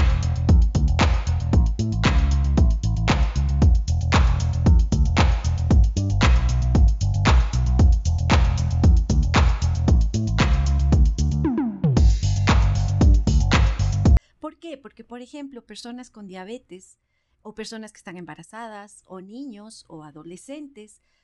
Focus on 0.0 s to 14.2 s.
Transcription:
0.09 picked electric bass E1, closed hi-hat
0.23 picked electric bass E1, closed hi-hat
0.36 picked electric bass E1, closed hi-hat
0.49 picked electric bass E2, kick, closed hi-hat
0.62 closed hi-hat
0.75 picked electric bass D2, kick, closed hi-hat
0.88 picked electric bass E1, closed hi-hat
1.01 picked electric bass E1, kick, clap, closed hi-hat
1.14 closed hi-hat
1.27 picked electric bass E1, closed hi-hat
1.40 picked electric bass E1, closed hi-hat
1.53 picked electric bass A1, kick, closed hi-hat
1.66 closed hi-hat
1.79 picked electric bass A2, closed hi-hat
1.92 picked electric bass A1, closed hi-hat
2.05 picked electric bass C#2, kick, clap, closed hi-hat
2.18 picked electric bass C#2, closed hi-hat
2.31 picked electric bass C#2, closed hi-hat
2.44 picked electric bass C#2, closed hi-hat
2.57 picked electric bass A1, kick, closed hi-hat
2.70 closed hi-hat
2.83 picked electric bass A1, closed hi-hat
2.96 picked electric bass A1, closed hi-hat
3.10 picked electric bass C#2, kick, clap, closed hi-hat
3.23 closed hi-hat
3.36 picked electric bass C#2, closed hi-hat
3.49 picked electric bass C#2, closed hi-hat
3.62 picked electric bass E1, kick, closed hi-hat, cabasa
3.75 closed hi-hat, cabasa
3.88 picked electric bass E1, closed hi-hat, cabasa
4.01 picked electric bass E1, closed hi-hat, cabasa
4.14 picked electric bass E1, kick, clap, closed hi-hat, cabasa
4.27 picked electric bass E1, closed hi-hat, cabasa
4.40 picked electric bass E1, closed hi-hat, cabasa
4.53 picked electric bass E1, closed hi-hat, cabasa
4.66 picked electric bass E2, kick, closed hi-hat, cabasa
4.79 closed hi-hat, cabasa
4.92 picked electric bass D2, kick, closed hi-hat, cabasa
5.05 picked electric bass E1, closed hi-hat, cabasa
5.18 picked electric bass E1, kick, clap, closed hi-hat, cabasa
5.32 closed hi-hat, cabasa
5.44 picked electric bass E1, closed hi-hat, cabasa
5.57 picked electric bass E1, closed hi-hat, cabasa
5.71 picked electric bass G1, kick, closed hi-hat, cabasa
5.84 closed hi-hat, cabasa
5.97 picked electric bass G2, closed hi-hat, cabasa
6.10 picked electric bass G1, closed hi-hat, cabasa
6.23 picked electric bass B1, kick, clap, closed hi-hat, cabasa
6.36 picked electric bass B1, closed hi-hat, cabasa
6.49 picked electric bass B1, closed hi-hat, cabasa
6.62 picked electric bass B1, closed hi-hat, cabasa
6.75 picked electric bass G1, kick, closed hi-hat, cabasa
6.88 closed hi-hat, cabasa
7.01 picked electric bass G1, closed hi-hat, cabasa
7.14 picked electric bass G1, closed hi-hat, cabasa
7.27 picked electric bass B1, kick, clap, closed hi-hat, cabasa
7.40 closed hi-hat, cabasa
7.53 picked electric bass B1, closed hi-hat, cabasa
7.66 picked electric bass B1, closed hi-hat, cabasa
7.79 picked electric bass E1, kick, closed hi-hat, cabasa
7.92 closed hi-hat, cabasa
8.05 picked electric bass E1, closed hi-hat, cabasa
8.18 picked electric bass E1, closed hi-hat, cabasa
8.31 picked electric bass E1, kick, clap, closed hi-hat, cabasa
8.45 picked electric bass E1, closed hi-hat, cabasa
8.58 picked electric bass E1, closed hi-hat, cabasa
8.71 picked electric bass E1, closed hi-hat, cabasa
8.84 picked electric bass E2, kick, closed hi-hat, cabasa
8.97 closed hi-hat, cabasa
9.10 picked electric bass D2, kick, closed hi-hat, cabasa
9.23 picked electric bass E1, closed hi-hat, cabasa
9.36 picked electric bass E1, kick, clap, closed hi-hat, cabasa
9.49 closed hi-hat, cabasa
9.62 picked electric bass E1, closed hi-hat, cabasa
9.75 picked electric bass E1, closed hi-hat, cabasa
9.88 picked electric bass A1, kick, closed hi-hat, cabasa
10.01 closed hi-hat, cabasa
10.14 picked electric bass A2, closed hi-hat, cabasa
10.27 picked electric bass A1, closed hi-hat, cabasa
10.40 picked electric bass C#2, kick, clap, closed hi-hat, cabasa
10.53 picked electric bass C#2, closed hi-hat, cabasa
10.66 picked electric bass C#2, closed hi-hat, cabasa
10.79 picked electric bass C#2, closed hi-hat, cabasa
10.92 picked electric bass D2, kick, closed hi-hat, cabasa
11.05 closed hi-hat, cabasa
11.18 picked electric bass D2, closed hi-hat, cabasa
11.31 picked electric bass D2, closed hi-hat, cabasa
11.45 high tom
11.58 high tom
11.84 mid tom
11.97 picked electric bass G1, kick, closed hi-hat, crash, cabasa
12.10 closed hi-hat, cabasa
12.23 picked electric bass G1, open hi-hat
12.36 picked electric bass G1, closed hi-hat, cabasa
12.49 picked electric bass G1, kick, clap, closed hi-hat, cabasa
12.62 picked electric bass G1, closed hi-hat, cabasa
12.75 picked electric bass G1, open hi-hat
12.88 picked electric bass G1, closed hi-hat, cabasa
13.01 picked electric bass G2, kick, closed hi-hat, cabasa
13.14 closed hi-hat, cabasa
13.27 picked electric bass D2, kick, open hi-hat
13.40 picked electric bass G1, closed hi-hat, cabasa
13.53 picked electric bass G1, kick, clap, closed hi-hat, cabasa
13.66 closed hi-hat, cabasa
13.79 picked electric bass G1, open hi-hat
13.92 picked electric bass G1, closed hi-hat, cabasa
14.05 picked electric bass G1, kick, closed hi-hat, cabasa

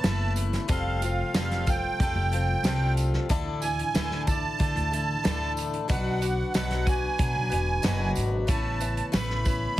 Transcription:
Already playing: tonewheel organ C#3 E3 A3 B3 E4, steel-string acoustic guitar B3, accordion A5
0.04 upright bass F#1, steel-string acoustic guitar A3 C#4 E4 B4, snare, closed hi-hat, tambourine
0.36 closed hi-hat, tambourine
0.53 snare, closed hi-hat
0.68 upright bass F1, tonewheel organ C3 F3 G3 F4, steel-string acoustic guitar F3 G3 C4 F4 A4, accordion F5, kick, closed hi-hat, tambourine
1.02 steel-string acoustic guitar C4 F4 A4, closed hi-hat, tambourine
1.34 upright bass F1, steel-string acoustic guitar F3 G3 C4 F4 A4, accordion F5, snare, closed hi-hat, tambourine
1.51 snare, closed hi-hat
1.66 steel-string acoustic guitar C4 F4 A4, accordion G5, kick, closed hi-hat, tambourine
2.00 upright bass F2, steel-string acoustic guitar G3 C4 F4 A4, kick, closed hi-hat
2.15 upright bass F1
2.32 steel-string acoustic guitar C4 F4 A4, closed hi-hat
2.63 upright bass C2, steel-string acoustic guitar F3 G3 C4 F4 A4, snare, closed hi-hat, tambourine
2.97 closed hi-hat, tambourine
3.13 snare
3.29 upright bass D2, tonewheel organ A2 D3 E3 D4 E4, steel-string acoustic guitar D3 A3 D4 E4 A4, kick, closed hi-hat, tambourine
3.62 steel-string acoustic guitar D4 E4 A4, accordion G#5, closed hi-hat, tambourine
3.79 closed hi-hat
3.94 upright bass D2, steel-string acoustic guitar D3 A3 D4 E4 A4, snare, closed hi-hat, tambourine
4.11 snare
4.27 steel-string acoustic guitar D4 E4 A4, accordion A5, kick, closed hi-hat, tambourine
4.59 upright bass D3, steel-string acoustic guitar A3 D4 E4 A4, kick, closed hi-hat
4.76 upright bass D2, closed hi-hat
4.92 steel-string acoustic guitar D4 E4 A4, closed hi-hat
5.24 upright bass D2, steel-string acoustic guitar D3 A3 D4 E4 A4, snare, closed hi-hat, tambourine
5.57 closed hi-hat, tambourine
5.74 closed hi-hat
5.88 upright bass B1, steel-string acoustic guitar B2 F#3 D4 F#4 B4, tonewheel organ B2 F#3 F#4, accordion F#5, kick, closed hi-hat, tambourine
6.21 steel-string acoustic guitar D4 F#4 B4, closed hi-hat, tambourine
6.54 upright bass B1, steel-string acoustic guitar B2 F#3 D4 F#4 B4, accordion F#5, snare, closed hi-hat, tambourine
6.71 snare, closed hi-hat
6.85 steel-string acoustic guitar D4 F#4 B4, accordion G#5, kick, closed hi-hat, tambourine
7.18 upright bass B2, steel-string acoustic guitar F#3 D4 F#4 B4, kick, closed hi-hat
7.36 upright bass B1
7.50 upright bass E1, steel-string acoustic guitar D4 F#4 B4, closed hi-hat, tambourine
7.82 upright bass F#1, steel-string acoustic guitar B2 F#3 D4 F#4 B4, snare, closed hi-hat, tambourine
8.16 upright bass G#1, closed hi-hat, tambourine
8.47 upright bass A1, tonewheel organ C#3 E3 A3 B3 E4, steel-string acoustic guitar A3 C#4 E4 B4, accordion A5, kick, closed hi-hat, tambourine
8.80 steel-string acoustic guitar C#4 E4 B4, closed hi-hat, tambourine
8.97 closed hi-hat
9.12 upright bass A1, steel-string acoustic guitar A3 C#4 E4 B4, accordion B5, snare, closed hi-hat, tambourine
9.30 snare
9.45 steel-string acoustic guitar C#4 E4 B4, kick, closed hi-hat, tambourine

